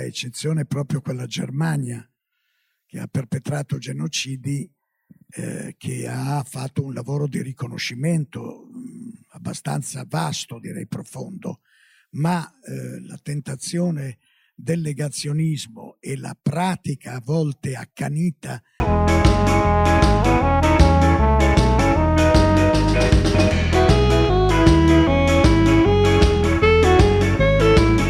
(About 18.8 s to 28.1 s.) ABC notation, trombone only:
X:1
M:4/4
L:1/8
Q:"Swing" 1/4=155
K:E
V:1 name="Trombone"
G,6- G, B, | C D C2 A, G, A, C | D6 z2 | z8 |
z8 | z8 |]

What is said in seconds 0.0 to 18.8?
eccezione proprio quella Germania che ha perpetrato genocidi eh, che ha fatto un lavoro di riconoscimento mh, mm, abbastanza vasto, direi profondo, ma eh, la tentazione del negazionismo e la pratica a volte accanita